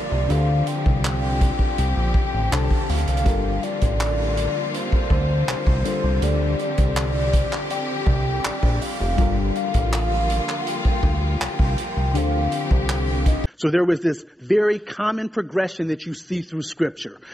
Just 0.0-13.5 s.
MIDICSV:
0, 0, Header, 1, 6, 480
1, 0, Start_track
1, 0, Key_signature, -2, "minor"
1, 0, Tempo, 740741
1, 191, Time_signature, 4, 2, 24, 8
1, 8720, End_track
2, 0, Start_track
2, 0, Title_t, "Soft synth lead"
2, 0, Program_c, 0, 80
2, 0, Note_on_c, 0, 74, 113
2, 199, Note_on_c, 0, 77, 109
2, 209, Note_off_c, 0, 74, 0
2, 437, Note_on_c, 0, 79, 119
2, 446, Note_off_c, 0, 77, 0
2, 1154, Note_off_c, 0, 79, 0
2, 1160, Note_on_c, 0, 79, 114
2, 1641, Note_on_c, 0, 81, 111
2, 1651, Note_off_c, 0, 79, 0
2, 1876, Note_on_c, 0, 77, 105
2, 1885, Note_off_c, 0, 81, 0
2, 2354, Note_on_c, 0, 74, 110
2, 2364, Note_off_c, 0, 77, 0
2, 3073, Note_off_c, 0, 74, 0
2, 3076, Note_on_c, 0, 72, 97
2, 3297, Note_off_c, 0, 72, 0
2, 3317, Note_on_c, 0, 72, 96
2, 4038, Note_on_c, 0, 74, 100
2, 4048, Note_off_c, 0, 72, 0
2, 4275, Note_off_c, 0, 74, 0
2, 4279, Note_on_c, 0, 74, 100
2, 4994, Note_on_c, 0, 79, 109
2, 5004, Note_off_c, 0, 74, 0
2, 5478, Note_on_c, 0, 74, 100
2, 5488, Note_off_c, 0, 79, 0
2, 5714, Note_on_c, 0, 77, 105
2, 5724, Note_off_c, 0, 74, 0
2, 6193, Note_off_c, 0, 77, 0
2, 6199, Note_on_c, 0, 77, 103
2, 6874, Note_on_c, 0, 78, 74
2, 6884, Note_off_c, 0, 77, 0
2, 6918, Note_on_c, 0, 79, 115
2, 6928, Note_off_c, 0, 78, 0
2, 7393, Note_off_c, 0, 79, 0
2, 7397, Note_on_c, 0, 79, 109
2, 7881, Note_on_c, 0, 77, 95
2, 7891, Note_off_c, 0, 79, 0
2, 8356, Note_off_c, 0, 77, 0
2, 8596, Note_on_c, 0, 75, 124
2, 8720, Note_off_c, 0, 75, 0
2, 8720, End_track
3, 0, Start_track
3, 0, Title_t, "FM electric piano"
3, 0, Program_c, 1, 5
3, 0, Control_c, 1, 64, 127
3, 0, Note_on_c, 1, 55, 65
3, 0, Note_on_c, 1, 62, 62
3, 0, Note_on_c, 1, 65, 60
3, 0, Note_on_c, 1, 69, 63
3, 0, Note_on_c, 1, 70, 72
3, 160, Note_off_c, 1, 55, 0
3, 164, Note_off_c, 1, 62, 0
3, 167, Note_off_c, 1, 65, 0
3, 171, Note_off_c, 1, 69, 0
3, 174, Note_off_c, 1, 70, 0
3, 182, Note_on_c, 1, 50, 63
3, 188, Note_on_c, 1, 62, 62
3, 194, Note_on_c, 1, 67, 60
3, 201, Control_c, 1, 64, 0
3, 201, Note_on_c, 1, 69, 59
3, 208, Note_on_c, 1, 71, 59
3, 242, Note_off_c, 1, 71, 0
3, 249, Note_on_c, 1, 72, 74
3, 333, Control_c, 1, 64, 127
3, 1600, Note_off_c, 1, 50, 0
3, 1604, Note_off_c, 1, 62, 0
3, 1606, Note_off_c, 1, 67, 0
3, 1610, Note_off_c, 1, 69, 0
3, 1627, Note_on_c, 1, 50, 50
3, 1631, Note_on_c, 1, 62, 48
3, 1634, Note_off_c, 1, 72, 0
3, 1635, Note_on_c, 1, 67, 49
3, 1639, Note_on_c, 1, 69, 46
3, 1642, Note_on_c, 1, 72, 57
3, 2098, Note_off_c, 1, 62, 0
3, 2099, Note_on_c, 1, 55, 65
3, 2106, Note_on_c, 1, 62, 60
3, 2109, Note_off_c, 1, 50, 0
3, 2113, Note_off_c, 1, 67, 0
3, 2113, Note_off_c, 1, 69, 0
3, 2114, Note_on_c, 1, 65, 59
3, 2116, Note_off_c, 1, 72, 0
3, 2119, Control_c, 1, 64, 0
3, 2121, Note_on_c, 1, 69, 58
3, 2128, Note_on_c, 1, 70, 71
3, 2247, Control_c, 1, 64, 127
3, 3759, Note_off_c, 1, 55, 0
3, 3763, Note_off_c, 1, 62, 0
3, 3766, Note_off_c, 1, 65, 0
3, 3770, Note_off_c, 1, 69, 0
3, 3774, Note_off_c, 1, 70, 0
3, 3788, Note_on_c, 1, 55, 55
3, 3791, Note_on_c, 1, 62, 51
3, 3795, Note_on_c, 1, 65, 47
3, 3797, Note_on_c, 1, 69, 50
3, 3802, Note_on_c, 1, 72, 62
3, 4020, Note_off_c, 1, 62, 0
3, 4021, Note_on_c, 1, 50, 63
3, 4028, Note_on_c, 1, 62, 58
3, 4030, Note_off_c, 1, 55, 0
3, 4033, Note_off_c, 1, 65, 0
3, 4033, Note_off_c, 1, 69, 0
3, 4034, Note_on_c, 1, 67, 58
3, 4036, Note_off_c, 1, 72, 0
3, 4039, Control_c, 1, 64, 0
3, 4040, Note_on_c, 1, 69, 61
3, 4048, Note_on_c, 1, 72, 68
3, 4144, Control_c, 1, 64, 127
3, 5920, Note_off_c, 1, 50, 0
3, 5923, Note_off_c, 1, 62, 0
3, 5926, Note_off_c, 1, 67, 0
3, 5930, Note_off_c, 1, 69, 0
3, 5933, Note_off_c, 1, 72, 0
3, 5939, Note_on_c, 1, 55, 68
3, 5945, Note_on_c, 1, 62, 63
3, 5951, Note_on_c, 1, 65, 62
3, 5959, Note_on_c, 1, 69, 59
3, 5960, Control_c, 1, 64, 0
3, 5966, Note_on_c, 1, 70, 71
3, 6071, Control_c, 1, 64, 127
3, 7839, Note_off_c, 1, 55, 0
3, 7842, Note_off_c, 1, 62, 0
3, 7845, Note_off_c, 1, 65, 0
3, 7849, Note_off_c, 1, 69, 0
3, 7852, Note_off_c, 1, 70, 0
3, 7862, Note_on_c, 1, 50, 67
3, 7869, Note_on_c, 1, 62, 61
3, 7876, Note_on_c, 1, 67, 58
3, 7881, Control_c, 1, 64, 0
3, 7882, Note_on_c, 1, 69, 61
3, 7889, Note_on_c, 1, 72, 74
3, 7973, Control_c, 1, 64, 127
3, 8720, Note_off_c, 1, 50, 0
3, 8720, Note_off_c, 1, 62, 0
3, 8720, Note_off_c, 1, 67, 0
3, 8720, Note_off_c, 1, 69, 0
3, 8720, Note_off_c, 1, 72, 0
3, 8720, End_track
4, 0, Start_track
4, 0, Title_t, "String section"
4, 0, Program_c, 2, 48
4, 0, Note_on_c, 2, 50, 86
4, 0, Note_on_c, 2, 53, 74
4, 0, Note_on_c, 2, 55, 75
4, 0, Note_on_c, 2, 58, 78
4, 0, Note_on_c, 2, 65, 94
4, 172, Note_off_c, 2, 58, 0
4, 172, Note_off_c, 2, 65, 0
4, 195, Note_on_c, 2, 60, 77
4, 196, Note_on_c, 2, 67, 86
4, 2084, Note_off_c, 2, 55, 0
4, 2094, Note_off_c, 2, 60, 0
4, 2094, Note_off_c, 2, 67, 0
4, 2113, Note_on_c, 2, 65, 90
4, 2114, Note_on_c, 2, 58, 77
4, 2115, Note_on_c, 2, 55, 75
4, 4013, Note_off_c, 2, 58, 0
4, 4013, Note_off_c, 2, 65, 0
4, 4033, Note_on_c, 2, 60, 73
4, 4033, Note_on_c, 2, 67, 93
4, 5925, Note_off_c, 2, 53, 0
4, 5933, Note_off_c, 2, 60, 0
4, 5933, Note_off_c, 2, 67, 0
4, 5954, Note_on_c, 2, 58, 78
4, 5955, Note_on_c, 2, 65, 95
4, 5956, Note_on_c, 2, 53, 77
4, 7847, Note_off_c, 2, 55, 0
4, 7853, Note_off_c, 2, 58, 0
4, 7854, Note_off_c, 2, 65, 0
4, 7872, Note_on_c, 2, 60, 79
4, 7873, Note_on_c, 2, 55, 78
4, 7874, Note_on_c, 2, 67, 96
4, 8720, Note_off_c, 2, 50, 0
4, 8720, Note_off_c, 2, 53, 0
4, 8720, Note_off_c, 2, 55, 0
4, 8720, Note_off_c, 2, 60, 0
4, 8720, Note_off_c, 2, 67, 0
4, 8720, End_track
5, 0, Start_track
5, 0, Title_t, "Analog synth bass"
5, 0, Program_c, 3, 38
5, 75, Note_on_c, 3, 36, 89
5, 180, Note_off_c, 3, 36, 0
5, 194, Note_on_c, 3, 38, 105
5, 406, Note_off_c, 3, 38, 0
5, 558, Note_on_c, 3, 36, 93
5, 982, Note_off_c, 3, 36, 0
5, 1154, Note_on_c, 3, 36, 92
5, 1259, Note_off_c, 3, 36, 0
5, 1275, Note_on_c, 3, 34, 96
5, 1380, Note_off_c, 3, 34, 0
5, 1513, Note_on_c, 3, 33, 86
5, 1619, Note_off_c, 3, 33, 0
5, 1634, Note_on_c, 3, 36, 102
5, 1740, Note_off_c, 3, 36, 0
5, 1876, Note_on_c, 3, 38, 92
5, 1980, Note_off_c, 3, 38, 0
5, 1994, Note_on_c, 3, 36, 87
5, 2100, Note_off_c, 3, 36, 0
5, 2112, Note_on_c, 3, 31, 109
5, 2325, Note_off_c, 3, 31, 0
5, 2477, Note_on_c, 3, 33, 88
5, 2901, Note_off_c, 3, 33, 0
5, 3307, Note_on_c, 3, 38, 103
5, 3522, Note_off_c, 3, 38, 0
5, 3550, Note_on_c, 3, 36, 50
5, 3598, Note_off_c, 3, 36, 0
5, 3673, Note_on_c, 3, 36, 99
5, 3779, Note_off_c, 3, 36, 0
5, 3911, Note_on_c, 3, 36, 97
5, 4018, Note_off_c, 3, 36, 0
5, 4031, Note_on_c, 3, 38, 108
5, 4244, Note_off_c, 3, 38, 0
5, 4396, Note_on_c, 3, 36, 91
5, 4821, Note_off_c, 3, 36, 0
5, 5226, Note_on_c, 3, 36, 96
5, 5442, Note_off_c, 3, 36, 0
5, 5474, Note_on_c, 3, 34, 52
5, 5521, Note_off_c, 3, 34, 0
5, 5591, Note_on_c, 3, 34, 97
5, 5698, Note_off_c, 3, 34, 0
5, 5833, Note_on_c, 3, 29, 98
5, 5939, Note_off_c, 3, 29, 0
5, 6316, Note_on_c, 3, 33, 88
5, 6741, Note_off_c, 3, 33, 0
5, 7148, Note_on_c, 3, 38, 111
5, 7363, Note_off_c, 3, 38, 0
5, 7394, Note_on_c, 3, 36, 52
5, 7441, Note_off_c, 3, 36, 0
5, 7512, Note_on_c, 3, 36, 94
5, 7618, Note_off_c, 3, 36, 0
5, 7754, Note_on_c, 3, 36, 82
5, 7872, Note_on_c, 3, 38, 111
5, 7882, Note_off_c, 3, 36, 0
5, 8085, Note_off_c, 3, 38, 0
5, 8236, Note_on_c, 3, 36, 91
5, 8661, Note_off_c, 3, 36, 0
5, 8720, End_track
6, 0, Start_track
6, 0, Title_t, "Drums"
6, 193, Note_on_c, 9, 42, 71
6, 258, Note_off_c, 9, 42, 0
6, 432, Note_on_c, 9, 42, 67
6, 497, Note_off_c, 9, 42, 0
6, 557, Note_on_c, 9, 36, 94
6, 622, Note_off_c, 9, 36, 0
6, 676, Note_on_c, 9, 42, 70
6, 679, Note_on_c, 9, 39, 120
6, 741, Note_off_c, 9, 42, 0
6, 744, Note_off_c, 9, 39, 0
6, 914, Note_on_c, 9, 36, 93
6, 915, Note_on_c, 9, 42, 76
6, 979, Note_off_c, 9, 36, 0
6, 979, Note_off_c, 9, 42, 0
6, 1030, Note_on_c, 9, 36, 89
6, 1095, Note_off_c, 9, 36, 0
6, 1154, Note_on_c, 9, 42, 82
6, 1219, Note_off_c, 9, 42, 0
6, 1388, Note_on_c, 9, 36, 97
6, 1453, Note_off_c, 9, 36, 0
6, 1634, Note_on_c, 9, 42, 65
6, 1639, Note_on_c, 9, 39, 106
6, 1698, Note_off_c, 9, 42, 0
6, 1704, Note_off_c, 9, 39, 0
6, 1753, Note_on_c, 9, 36, 91
6, 1818, Note_off_c, 9, 36, 0
6, 1874, Note_on_c, 9, 42, 37
6, 1874, Note_on_c, 9, 46, 71
6, 1934, Note_off_c, 9, 42, 0
6, 1934, Note_on_c, 9, 42, 49
6, 1939, Note_off_c, 9, 46, 0
6, 1992, Note_off_c, 9, 42, 0
6, 1992, Note_on_c, 9, 42, 57
6, 2053, Note_off_c, 9, 42, 0
6, 2053, Note_on_c, 9, 42, 60
6, 2111, Note_off_c, 9, 42, 0
6, 2111, Note_on_c, 9, 36, 110
6, 2111, Note_on_c, 9, 42, 72
6, 2175, Note_off_c, 9, 42, 0
6, 2176, Note_off_c, 9, 36, 0
6, 2351, Note_on_c, 9, 42, 42
6, 2416, Note_off_c, 9, 42, 0
6, 2471, Note_on_c, 9, 42, 66
6, 2475, Note_on_c, 9, 36, 97
6, 2536, Note_off_c, 9, 42, 0
6, 2540, Note_off_c, 9, 36, 0
6, 2593, Note_on_c, 9, 42, 69
6, 2596, Note_on_c, 9, 39, 113
6, 2658, Note_off_c, 9, 42, 0
6, 2661, Note_off_c, 9, 39, 0
6, 2832, Note_on_c, 9, 42, 79
6, 2897, Note_off_c, 9, 42, 0
6, 3073, Note_on_c, 9, 42, 81
6, 3138, Note_off_c, 9, 42, 0
6, 3191, Note_on_c, 9, 36, 92
6, 3255, Note_off_c, 9, 36, 0
6, 3306, Note_on_c, 9, 36, 99
6, 3371, Note_off_c, 9, 36, 0
6, 3550, Note_on_c, 9, 42, 61
6, 3556, Note_on_c, 9, 39, 104
6, 3615, Note_off_c, 9, 42, 0
6, 3620, Note_off_c, 9, 39, 0
6, 3671, Note_on_c, 9, 36, 96
6, 3736, Note_off_c, 9, 36, 0
6, 3792, Note_on_c, 9, 42, 61
6, 3857, Note_off_c, 9, 42, 0
6, 4031, Note_on_c, 9, 42, 69
6, 4095, Note_off_c, 9, 42, 0
6, 4271, Note_on_c, 9, 42, 39
6, 4336, Note_off_c, 9, 42, 0
6, 4391, Note_on_c, 9, 42, 65
6, 4394, Note_on_c, 9, 36, 92
6, 4455, Note_off_c, 9, 42, 0
6, 4459, Note_off_c, 9, 36, 0
6, 4512, Note_on_c, 9, 42, 74
6, 4516, Note_on_c, 9, 39, 115
6, 4577, Note_off_c, 9, 42, 0
6, 4580, Note_off_c, 9, 39, 0
6, 4751, Note_on_c, 9, 42, 82
6, 4752, Note_on_c, 9, 36, 89
6, 4816, Note_off_c, 9, 42, 0
6, 4817, Note_off_c, 9, 36, 0
6, 4878, Note_on_c, 9, 39, 66
6, 4942, Note_off_c, 9, 39, 0
6, 4991, Note_on_c, 9, 42, 74
6, 5056, Note_off_c, 9, 42, 0
6, 5226, Note_on_c, 9, 36, 101
6, 5291, Note_off_c, 9, 36, 0
6, 5470, Note_on_c, 9, 42, 60
6, 5476, Note_on_c, 9, 39, 112
6, 5535, Note_off_c, 9, 42, 0
6, 5540, Note_off_c, 9, 39, 0
6, 5591, Note_on_c, 9, 36, 90
6, 5656, Note_off_c, 9, 36, 0
6, 5712, Note_on_c, 9, 46, 68
6, 5777, Note_off_c, 9, 46, 0
6, 5950, Note_on_c, 9, 36, 116
6, 5950, Note_on_c, 9, 42, 70
6, 6015, Note_off_c, 9, 36, 0
6, 6015, Note_off_c, 9, 42, 0
6, 6191, Note_on_c, 9, 42, 41
6, 6256, Note_off_c, 9, 42, 0
6, 6311, Note_on_c, 9, 42, 71
6, 6314, Note_on_c, 9, 36, 96
6, 6376, Note_off_c, 9, 42, 0
6, 6379, Note_off_c, 9, 36, 0
6, 6433, Note_on_c, 9, 42, 70
6, 6436, Note_on_c, 9, 39, 123
6, 6498, Note_off_c, 9, 42, 0
6, 6501, Note_off_c, 9, 39, 0
6, 6672, Note_on_c, 9, 42, 78
6, 6737, Note_off_c, 9, 42, 0
6, 6797, Note_on_c, 9, 39, 65
6, 6862, Note_off_c, 9, 39, 0
6, 6912, Note_on_c, 9, 42, 83
6, 6977, Note_off_c, 9, 42, 0
6, 7031, Note_on_c, 9, 36, 93
6, 7095, Note_off_c, 9, 36, 0
6, 7147, Note_on_c, 9, 36, 101
6, 7211, Note_off_c, 9, 36, 0
6, 7391, Note_on_c, 9, 42, 64
6, 7397, Note_on_c, 9, 39, 107
6, 7456, Note_off_c, 9, 42, 0
6, 7462, Note_off_c, 9, 39, 0
6, 7511, Note_on_c, 9, 36, 94
6, 7576, Note_off_c, 9, 36, 0
6, 7632, Note_on_c, 9, 42, 64
6, 7697, Note_off_c, 9, 42, 0
6, 7873, Note_on_c, 9, 42, 72
6, 7938, Note_off_c, 9, 42, 0
6, 8111, Note_on_c, 9, 42, 65
6, 8176, Note_off_c, 9, 42, 0
6, 8235, Note_on_c, 9, 36, 97
6, 8300, Note_off_c, 9, 36, 0
6, 8353, Note_on_c, 9, 42, 72
6, 8356, Note_on_c, 9, 39, 116
6, 8418, Note_off_c, 9, 42, 0
6, 8421, Note_off_c, 9, 39, 0
6, 8592, Note_on_c, 9, 36, 94
6, 8592, Note_on_c, 9, 42, 77
6, 8657, Note_off_c, 9, 36, 0
6, 8657, Note_off_c, 9, 42, 0
6, 8720, End_track
0, 0, End_of_file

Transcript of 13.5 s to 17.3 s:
So there was this very common progression that you see through scripture.